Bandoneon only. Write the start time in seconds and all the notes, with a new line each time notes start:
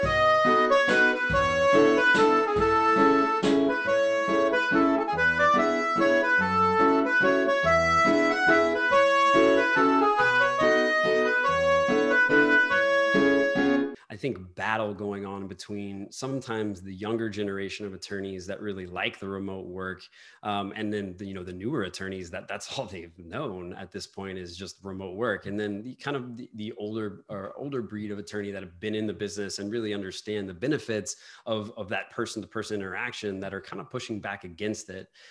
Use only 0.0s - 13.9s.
0.05 D#5
0.71 C#5
0.89 B4
1.14 B4
1.34 C#5
1.97 B4
2.18 A4
2.47 G#4
2.60 A4
3.69 B4
3.87 C#5
4.53 B4
4.75 A4
4.99 A4
5.07 G#4
5.17 B4
5.39 D5
5.59 E5
6.00 C#5
6.23 B4
6.41 A4
7.05 B4
7.24 C#5
7.47 C#5
7.66 E5
8.30 F#5
8.50 E5
8.75 B4
8.92 C#5
9.57 B4
9.75 A4
10.00 G#4
10.18 B4
10.40 C#5
10.59 D#5
11.25 B4
11.44 C#5
12.10 B4
12.29 B4
12.70 C#5